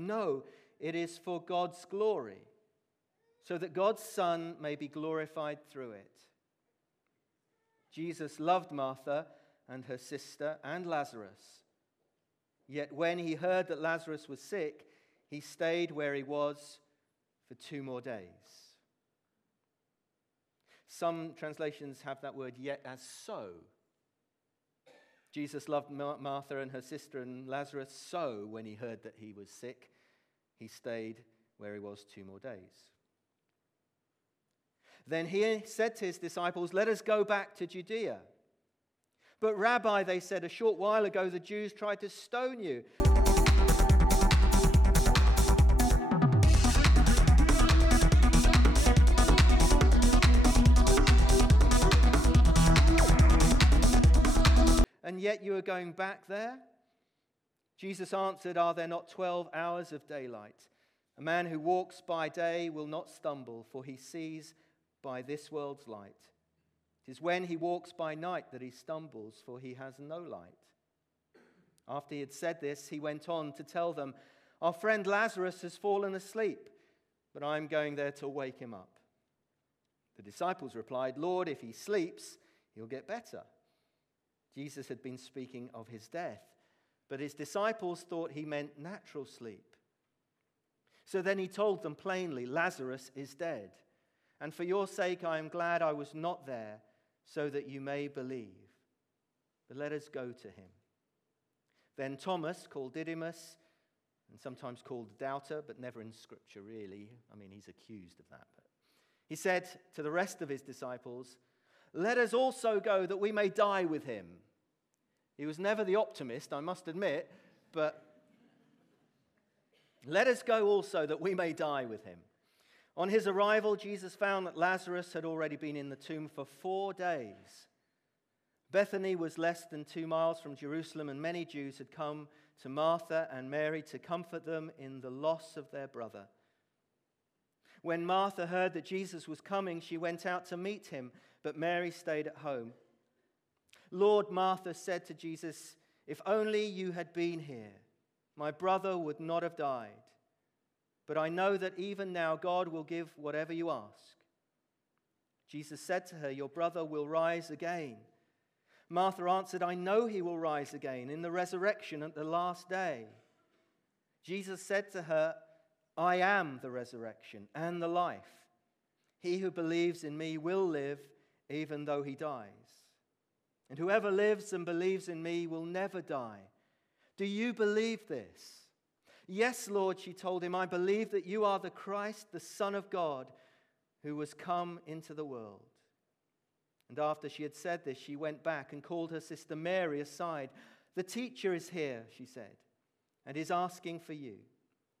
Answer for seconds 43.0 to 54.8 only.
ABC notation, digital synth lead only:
X:1
M:4/4
L:1/16
Q:1/4=142
K:Em
V:1 name="Digital synth lead"
z16 | z16 | E E, E, D E, E, B, E, E, E6 z | F B, B, E B, B, D B, B, F6 z |
G B, B, F B, B, E B, B, G6 z | A B, B, G B, B, F B, B, E6 z | E E, E, D E, E, B, E, E, E6 z |]